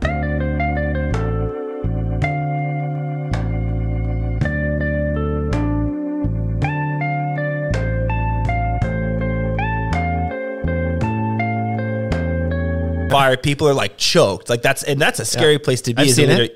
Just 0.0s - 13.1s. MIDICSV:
0, 0, Header, 1, 5, 480
1, 0, Start_track
1, 0, Tempo, 732601
1, 9, Time_signature, 12, 3, 24, 8
1, 8584, End_track
2, 0, Start_track
2, 0, Title_t, "Electric slide guitar"
2, 0, Program_c, 0, 29
2, 32, Note_on_c, 0, 77, 108
2, 137, Note_off_c, 0, 77, 0
2, 148, Note_on_c, 0, 74, 92
2, 256, Note_off_c, 0, 74, 0
2, 265, Note_on_c, 0, 72, 90
2, 374, Note_off_c, 0, 72, 0
2, 390, Note_on_c, 0, 77, 99
2, 497, Note_off_c, 0, 77, 0
2, 502, Note_on_c, 0, 74, 85
2, 613, Note_off_c, 0, 74, 0
2, 622, Note_on_c, 0, 72, 88
2, 733, Note_off_c, 0, 72, 0
2, 745, Note_on_c, 0, 69, 104
2, 1205, Note_off_c, 0, 69, 0
2, 1467, Note_on_c, 0, 77, 110
2, 2876, Note_off_c, 0, 77, 0
2, 2917, Note_on_c, 0, 74, 82
2, 3140, Note_off_c, 0, 74, 0
2, 3150, Note_on_c, 0, 74, 92
2, 3376, Note_off_c, 0, 74, 0
2, 3384, Note_on_c, 0, 69, 86
2, 3613, Note_off_c, 0, 69, 0
2, 3627, Note_on_c, 0, 62, 91
2, 4088, Note_off_c, 0, 62, 0
2, 4353, Note_on_c, 0, 81, 99
2, 4578, Note_off_c, 0, 81, 0
2, 4593, Note_on_c, 0, 77, 85
2, 4818, Note_off_c, 0, 77, 0
2, 4833, Note_on_c, 0, 74, 79
2, 5058, Note_off_c, 0, 74, 0
2, 5074, Note_on_c, 0, 72, 89
2, 5299, Note_off_c, 0, 72, 0
2, 5304, Note_on_c, 0, 81, 83
2, 5533, Note_off_c, 0, 81, 0
2, 5560, Note_on_c, 0, 77, 84
2, 5782, Note_off_c, 0, 77, 0
2, 5794, Note_on_c, 0, 72, 84
2, 6018, Note_off_c, 0, 72, 0
2, 6035, Note_on_c, 0, 72, 85
2, 6259, Note_off_c, 0, 72, 0
2, 6281, Note_on_c, 0, 81, 97
2, 6502, Note_off_c, 0, 81, 0
2, 6520, Note_on_c, 0, 77, 88
2, 6741, Note_off_c, 0, 77, 0
2, 6756, Note_on_c, 0, 72, 84
2, 6979, Note_off_c, 0, 72, 0
2, 6996, Note_on_c, 0, 72, 84
2, 7219, Note_off_c, 0, 72, 0
2, 7231, Note_on_c, 0, 81, 82
2, 7456, Note_off_c, 0, 81, 0
2, 7466, Note_on_c, 0, 77, 95
2, 7693, Note_off_c, 0, 77, 0
2, 7722, Note_on_c, 0, 72, 85
2, 7941, Note_off_c, 0, 72, 0
2, 7957, Note_on_c, 0, 72, 90
2, 8178, Note_off_c, 0, 72, 0
2, 8199, Note_on_c, 0, 73, 93
2, 8584, Note_off_c, 0, 73, 0
2, 8584, End_track
3, 0, Start_track
3, 0, Title_t, "Tonewheel organ"
3, 0, Program_c, 1, 16
3, 14, Note_on_c, 1, 60, 69
3, 15, Note_on_c, 1, 62, 64
3, 20, Note_on_c, 1, 66, 64
3, 2872, Note_off_c, 1, 60, 0
3, 2872, Note_off_c, 1, 62, 0
3, 2875, Note_off_c, 1, 66, 0
3, 2896, Note_on_c, 1, 60, 70
3, 2900, Note_on_c, 1, 54, 70
3, 2900, Note_on_c, 1, 62, 71
3, 5751, Note_off_c, 1, 60, 0
3, 5753, Note_off_c, 1, 54, 0
3, 5753, Note_off_c, 1, 62, 0
3, 5780, Note_on_c, 1, 57, 70
3, 5780, Note_on_c, 1, 67, 63
3, 5782, Note_on_c, 1, 61, 70
3, 8584, Note_off_c, 1, 57, 0
3, 8584, Note_off_c, 1, 61, 0
3, 8584, Note_off_c, 1, 67, 0
3, 8584, End_track
4, 0, Start_track
4, 0, Title_t, "Fingered electric bass"
4, 0, Program_c, 2, 33
4, 15, Note_on_c, 2, 38, 100
4, 707, Note_off_c, 2, 38, 0
4, 724, Note_on_c, 2, 33, 91
4, 949, Note_off_c, 2, 33, 0
4, 1205, Note_on_c, 2, 33, 85
4, 1430, Note_off_c, 2, 33, 0
4, 1452, Note_on_c, 2, 50, 82
4, 2147, Note_off_c, 2, 50, 0
4, 2169, Note_on_c, 2, 33, 86
4, 2867, Note_off_c, 2, 33, 0
4, 2890, Note_on_c, 2, 38, 104
4, 3587, Note_off_c, 2, 38, 0
4, 3611, Note_on_c, 2, 33, 82
4, 3834, Note_off_c, 2, 33, 0
4, 4088, Note_on_c, 2, 33, 88
4, 4313, Note_off_c, 2, 33, 0
4, 4336, Note_on_c, 2, 50, 81
4, 5030, Note_off_c, 2, 50, 0
4, 5047, Note_on_c, 2, 33, 86
4, 5746, Note_off_c, 2, 33, 0
4, 5775, Note_on_c, 2, 33, 101
4, 6469, Note_off_c, 2, 33, 0
4, 6491, Note_on_c, 2, 40, 84
4, 6714, Note_off_c, 2, 40, 0
4, 6970, Note_on_c, 2, 40, 80
4, 7193, Note_off_c, 2, 40, 0
4, 7216, Note_on_c, 2, 45, 83
4, 7909, Note_off_c, 2, 45, 0
4, 7931, Note_on_c, 2, 40, 86
4, 8584, Note_off_c, 2, 40, 0
4, 8584, End_track
5, 0, Start_track
5, 0, Title_t, "Cajon"
5, 14, Note_on_c, 9, 36, 97
5, 79, Note_off_c, 9, 36, 0
5, 251, Note_on_c, 9, 38, 32
5, 317, Note_off_c, 9, 38, 0
5, 496, Note_on_c, 9, 38, 38
5, 561, Note_off_c, 9, 38, 0
5, 747, Note_on_c, 9, 38, 103
5, 812, Note_off_c, 9, 38, 0
5, 977, Note_on_c, 9, 38, 38
5, 1043, Note_off_c, 9, 38, 0
5, 1216, Note_on_c, 9, 38, 35
5, 1282, Note_off_c, 9, 38, 0
5, 1454, Note_on_c, 9, 36, 99
5, 1519, Note_off_c, 9, 36, 0
5, 1697, Note_on_c, 9, 38, 36
5, 1762, Note_off_c, 9, 38, 0
5, 1933, Note_on_c, 9, 38, 37
5, 1999, Note_off_c, 9, 38, 0
5, 2185, Note_on_c, 9, 38, 111
5, 2251, Note_off_c, 9, 38, 0
5, 2417, Note_on_c, 9, 38, 33
5, 2482, Note_off_c, 9, 38, 0
5, 2651, Note_on_c, 9, 38, 30
5, 2717, Note_off_c, 9, 38, 0
5, 2892, Note_on_c, 9, 36, 103
5, 2957, Note_off_c, 9, 36, 0
5, 3131, Note_on_c, 9, 38, 32
5, 3197, Note_off_c, 9, 38, 0
5, 3371, Note_on_c, 9, 38, 35
5, 3436, Note_off_c, 9, 38, 0
5, 3622, Note_on_c, 9, 38, 103
5, 3687, Note_off_c, 9, 38, 0
5, 3853, Note_on_c, 9, 38, 36
5, 3918, Note_off_c, 9, 38, 0
5, 4096, Note_on_c, 9, 38, 32
5, 4162, Note_off_c, 9, 38, 0
5, 4336, Note_on_c, 9, 36, 101
5, 4402, Note_off_c, 9, 36, 0
5, 4586, Note_on_c, 9, 38, 32
5, 4652, Note_off_c, 9, 38, 0
5, 4819, Note_on_c, 9, 38, 37
5, 4884, Note_off_c, 9, 38, 0
5, 5069, Note_on_c, 9, 38, 112
5, 5135, Note_off_c, 9, 38, 0
5, 5301, Note_on_c, 9, 38, 35
5, 5366, Note_off_c, 9, 38, 0
5, 5536, Note_on_c, 9, 36, 73
5, 5602, Note_off_c, 9, 36, 0
5, 5777, Note_on_c, 9, 36, 94
5, 5843, Note_off_c, 9, 36, 0
5, 6020, Note_on_c, 9, 38, 35
5, 6085, Note_off_c, 9, 38, 0
5, 6256, Note_on_c, 9, 38, 36
5, 6322, Note_off_c, 9, 38, 0
5, 6505, Note_on_c, 9, 38, 105
5, 6571, Note_off_c, 9, 38, 0
5, 6734, Note_on_c, 9, 38, 33
5, 6800, Note_off_c, 9, 38, 0
5, 6975, Note_on_c, 9, 38, 35
5, 7041, Note_off_c, 9, 38, 0
5, 7215, Note_on_c, 9, 36, 106
5, 7280, Note_off_c, 9, 36, 0
5, 7451, Note_on_c, 9, 38, 31
5, 7517, Note_off_c, 9, 38, 0
5, 7695, Note_on_c, 9, 38, 34
5, 7761, Note_off_c, 9, 38, 0
5, 7941, Note_on_c, 9, 38, 122
5, 8006, Note_off_c, 9, 38, 0
5, 8174, Note_on_c, 9, 38, 31
5, 8240, Note_off_c, 9, 38, 0
5, 8413, Note_on_c, 9, 38, 33
5, 8479, Note_off_c, 9, 38, 0
5, 8584, End_track
0, 0, End_of_file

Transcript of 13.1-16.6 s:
fire. People are like choked. Like that's and that's a scary yeah. place to be. I've seen it.